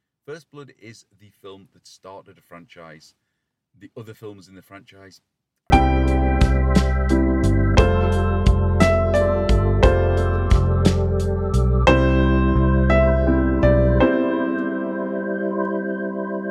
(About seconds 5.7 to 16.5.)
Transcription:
<<
  \new Staff \with { instrumentName = "Tonewheel organ" } { \time 6/8 \key c \major \tempo 4. = 58 << { c''2. | a'2.~ | a'2. | c''2. |
c''2. | } \\ { e''2. | f'2. | g'2. | e'2.~ |
e'2. | } >> }
  \new Staff \with { instrumentName = "Tonewheel organ" } { \clef bass \time 6/8 \key c \major g2.~ | g2.~ | g2. | g2.~ |
g2. | }
  \new Staff \with { instrumentName = "Upright piano" } { \time 6/8 \key c \major << { g''4. r4. | c''4. e''8 d''4 | c''4. r4. | c''4 r8 e''4 d''8 |
c''2 r4 | } \\ { <g c' e'>2 <g c' e'>8 r8 | <g a f'>4. r4. | <g a f'>8 r2 r8 | <g c' e'>4. r8 <g c' e'>8 r8 |
<g c' e'>8 r2 r8 | } >> }
  \new Staff \with { instrumentName = "Fingered electric bass" } { \clef bass \time 6/8 \key c \major c,4 c,4. g,,8 | f,,4 f,,4. g,,8 | f,,4 f,,4. b,,8 | c,4 c,4. b,,8 |
r2. | }
  \new DrumStaff \with { instrumentName = "Drums" } \drummode { \time 6/8 <hh bd>8 hh8 <hh bd sn>8 <hh sn>8 hh8 hh8 | <hh bd>8 hh8 <hh bd>8 <hh sn>8 hh8 <hh bd>8 | <hh bd>8 hh8 <hh bd sn>8 <hh sn>8 hh8 hh8 | r4. r4. |
r4. r4. | }
>>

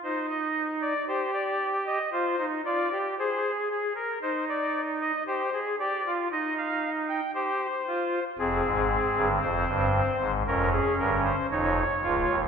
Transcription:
<<
  \new Staff \with { instrumentName = "Pipe organ" } { \time 4/4 \key f \minor \tempo 4 = 58 << { c''16 ees''8 d''16 c''16 d''8 ees''16 c''8 d''8 c''8 aes'16 bes'16 | c''16 d''8 ees''16 c''8 d''8 ees''16 f''8 g''16 c''4 | aes'4 c''4 bes'16 aes'16 bes'16 c''16 des''4 | } \\ { ees'4 g'4 f'16 ees'16 f'16 g'16 aes'4 | ees'4 g'16 aes'16 g'16 f'16 ees'4 g'8 f'8 | c'2 des'4 ees'8 f'8 | } >> }
  \new Staff \with { instrumentName = "Pipe organ" } { \clef bass \time 4/4 \key f \minor r1 | r1 | <f,, f,>16 <aes,, aes,>8 <g,, g,>16 <f,, f,>16 <g,, g,>8 <aes,, aes,>16 <f,, f,>8 <g,, g,>8 <f,, f,>8 <des,, des,>16 <ees,, ees,>16 | }
>>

